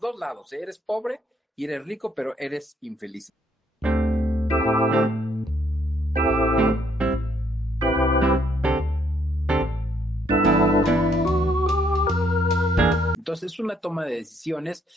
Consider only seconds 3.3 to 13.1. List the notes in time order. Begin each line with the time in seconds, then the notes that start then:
3.82 D2 D3 A3 C4 G4
4.50 C4 E4 G4 A4
4.65 A2
4.91 D3 A3 C4 G4
5.47 D2
6.16 C4 E4 G4 A4
6.29 A1
6.57 D3 A3 C4 G4
7.00 G3 C4 E4
7.12 A1
7.81 C4 E4 G4 B4
7.96 C2
8.21 G3 C4 E4
8.64 D3 C4 G4 A4
8.79 D2
9.49 D3 C4 G4 A4
9.61 A1
10.29 A1 G2 B3 D4 E4 A4
10.44 G1 E3 B3 D4, ride
10.84 E3 B3 D4 E4, hi-hat pedal, ride
11.12 ride
11.25 D2 F#4, ride
11.66 G4, hi-hat pedal, ride
11.95 ride
12.07 F2 A#4, ride
12.51 hi-hat pedal, ride
12.77 E3 A#3 D4 G#4, kick
12.91 E2, ride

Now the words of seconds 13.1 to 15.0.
Entonces es una toma de decisiones.